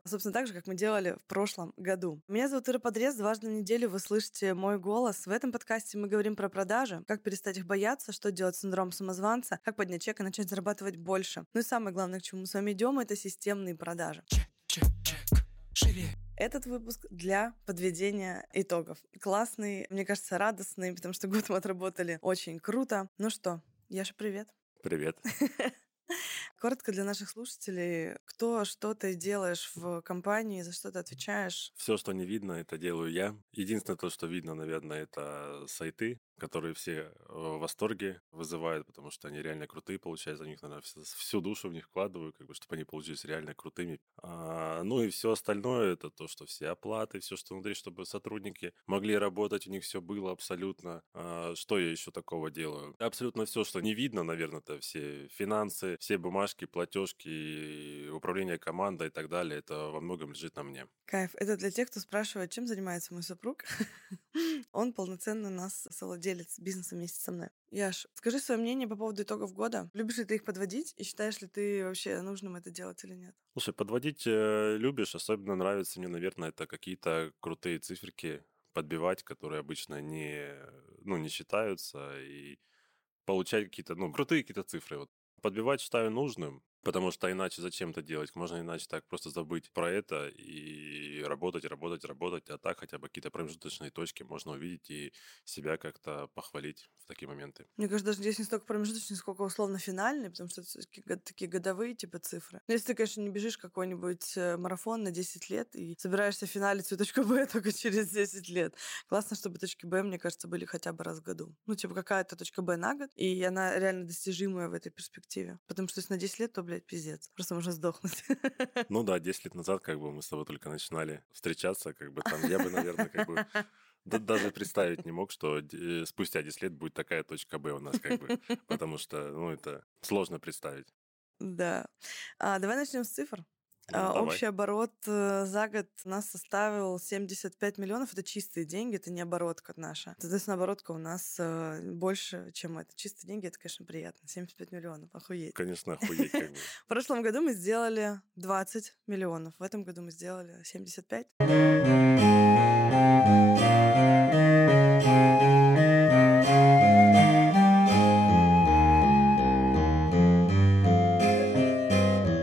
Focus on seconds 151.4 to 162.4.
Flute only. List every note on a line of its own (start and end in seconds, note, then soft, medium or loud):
151.49 151.94 C#5 medium
152.22 152.87 G#5 loud
152.92 153.60 G5 loud
153.61 154.34 F5 medium
154.32 155.04 D#5 loud
155.05 155.74 G#5 loud
155.76 156.45 D#5 loud
156.46 157.52 F5 loud
157.54 157.93 G5 medium
157.92 160.49 G#5 loud
160.83 161.33 F5 medium
161.38 161.44 C#5 medium
161.53 162.26 D#5 medium
162.24 162.43 C#5 medium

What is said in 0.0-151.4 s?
Собственно, так же, как мы делали в прошлом году. Меня зовут Ира Подрез. Дважды в неделю вы слышите мой голос. В этом подкасте мы говорим про продажи, как перестать их бояться, что делать с синдромом самозванца, как поднять чек и начать зарабатывать больше. Ну и самое главное, к чему мы с вами идем, это системные продажи. Чек, чек, чек. Шире. Этот выпуск для подведения итогов. Классный, мне кажется, радостный, потому что год мы отработали очень круто. Ну что, Яша, привет. Привет. Коротко для наших слушателей, кто что ты делаешь в компании, за что ты отвечаешь? Все, что не видно, это делаю я. Единственное то, что видно, наверное, это сайты, которые все в восторге вызывают, потому что они реально крутые, получается, за них, наверное, всю, душу в них вкладываю, как бы, чтобы они получились реально крутыми. А, ну и все остальное, это то, что все оплаты, все, что внутри, чтобы сотрудники могли работать, у них все было абсолютно. А, что я еще такого делаю? Абсолютно все, что не видно, наверное, это все финансы, все бумажки, платежки, управление командой и так далее, это во многом лежит на мне. Кайф. Это для тех, кто спрашивает, чем занимается мой супруг. Он полноценно нас совладелец бизнеса вместе со мной. Яш, скажи свое мнение по поводу итогов года. Любишь ли ты их подводить и считаешь ли ты вообще нужным это делать или нет? Слушай, подводить э, любишь, особенно нравится мне, наверное, это какие-то крутые циферки подбивать, которые обычно не, ну, не считаются, и получать какие-то, ну, крутые какие-то цифры. Вот. Подбивать считаю нужным, Потому что иначе зачем это делать? Можно иначе так просто забыть про это и работать, работать, работать, а так хотя бы какие-то промежуточные точки можно увидеть и себя как-то похвалить в такие моменты. Мне кажется, даже здесь не столько промежуточные, сколько условно финальные, потому что это такие годовые типа цифры. Но если ты, конечно, не бежишь какой-нибудь э, марафон на 10 лет и собираешься финалить свою точку Б только через 10 лет. Классно, чтобы точки Б, мне кажется, были хотя бы раз в году. Ну, типа какая-то точка Б на год, и она реально достижимая в этой перспективе. Потому что если на 10 лет, то, блядь, блядь, пиздец. Просто можно сдохнуть. Ну да, 10 лет назад, как бы мы с тобой только начинали встречаться, как бы там я бы, наверное, как бы да, даже представить не мог, что э, спустя 10 лет будет такая точка Б у нас, как бы, потому что, ну, это сложно представить. Да. А, давай начнем с цифр. Ну, А, давай. Общий оборот э, за год у нас составил 75 миллионов. Это чистые деньги, это не оборотка наша. Соответственно, оборотка у нас э, больше, чем это. Чистые деньги, это, конечно, приятно. 75 миллионов, охуеть. Конечно, охуеть, как бы. В прошлом году мы сделали 20 миллионов. В этом году мы сделали 75.